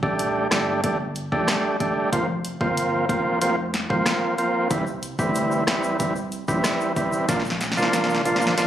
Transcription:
Already playing: impact
0.03 A1 G3 A3 D4 G4, kick
0.19 closed hi-hat
0.51 G1 G3 A3 D4 G4, cross-stick, snare, closed hi-hat
0.84 G1 G3 A3 D4 G4, kick, closed hi-hat
1.16 closed hi-hat
1.32 F1 G3 A3 D4 G4, kick
1.48 cross-stick, snare, closed hi-hat
1.80 G3 A3 D4 G4, kick, closed hi-hat
2.12 F1 F3 A#3 C4 F4, kick, closed hi-hat
2.45 closed hi-hat
2.61 G1 F3 A#3 C4 F4, kick
2.77 closed hi-hat
3.09 F1 F3 A#3 C4 F4, kick, closed hi-hat
3.41 F1 F3 A#3 C4 F4, closed hi-hat
3.74 snare, closed hi-hat
3.90 E1 F3 A#3 C4 F4, kick
4.06 cross-stick, snare, closed hi-hat
4.38 F3 A#3 C4 F4, closed hi-hat
4.70 C2 E3 G3 C4 E4, kick, closed hi-hat, shaker
4.87 shaker
5.03 closed hi-hat, shaker
5.19 D2 E3 G3 C4 E4, kick, shaker
5.35 closed hi-hat, shaker
5.51 shaker
5.67 C2 E3 G3 C4 E4, cross-stick, snare, closed hi-hat
5.83 shaker
5.99 C2 E3 G3 C4 E4, kick, closed hi-hat, shaker
6.16 shaker
6.32 closed hi-hat, shaker
6.48 A#1 E3 G3 C4 E4, kick, shaker
6.64 cross-stick, snare, closed hi-hat, shaker
6.81 shaker
6.96 E3 G3 C4 E4, kick, closed hi-hat, shaker
7.13 shaker
7.28 A#1 F3 A#3 D4 F4, kick, snare, closed hi-hat, shaker
7.40 snare
7.45 shaker
7.50 snare
7.61 snare, closed hi-hat, shaker
7.72 snare
7.77 C2 F3 A#3 D4 F4, shaker
7.82 snare
7.93 snare, closed hi-hat, shaker
8.04 snare
8.10 shaker
8.15 snare
8.25 A#1 F3 A#3 D4 F4, closed hi-hat, shaker
8.36 snare
8.41 shaker
8.47 snare
8.58 A#1 F3 A#3 D4 F4, snare, closed hi-hat, shaker

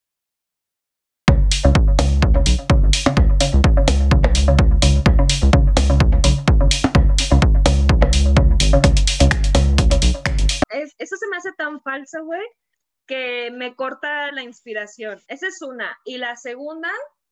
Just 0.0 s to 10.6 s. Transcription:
1.28 C#2 C#3, kick, percussion blips
1.51 open hi-hat
1.64 C#2 C#3
1.75 kick
1.99 C#2 C#3, open hi-hat, percussion blips
2.22 kick
2.35 C#3
2.46 B1, open hi-hat
2.70 C#3, kick
2.83 G#1
2.93 open hi-hat
3.06 C#3, percussion blips
3.17 C#2, kick, percussion blips
3.40 C#3, open hi-hat
3.53 C#2
3.64 kick
3.77 C#3
3.88 C#2, open hi-hat, percussion blips
4.11 B1 C#3, kick
4.24 percussion blips
4.35 C#2, open hi-hat
4.48 C#3
4.59 kick
4.82 C#2 C#3, open hi-hat
5.06 C#2, kick, percussion blips
5.19 C#3
5.29 open hi-hat
5.42 C#2
5.53 C#3, kick
5.77 C#2, open hi-hat, percussion blips
5.90 C#3
6.00 kick
6.24 B1 C#3, open hi-hat
6.48 kick
6.61 G#1 C#3
6.71 open hi-hat
6.84 percussion blips
6.95 C#2 C#3, kick, percussion blips
7.18 open hi-hat
7.31 C#2 C#3
7.42 kick
7.66 C#2 C#3, open hi-hat, percussion blips
7.89 B1, kick
8.02 C#3, percussion blips
8.13 C#2, open hi-hat
8.37 C#3, kick
8.60 G#1, open hi-hat
8.73 C#3
8.84 C#2 C#3, kick, closed hi-hat, percussion blips
8.97 closed hi-hat
9.07 open hi-hat
9.20 C#2 C#3, closed hi-hat
9.31 finger snap, kick, closed hi-hat
9.44 closed hi-hat
9.55 C#2 C#3, open hi-hat, percussion blips
9.78 kick, closed hi-hat
9.91 C#3, closed hi-hat
10.02 B1, open hi-hat
10.26 C#3, finger snap, kick, closed hi-hat
10.38 G#1, closed hi-hat
10.49 open hi-hat

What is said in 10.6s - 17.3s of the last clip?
Es, eso se me hace tan falso, güey, que me corta la inspiración. Esa es una. Y la segunda,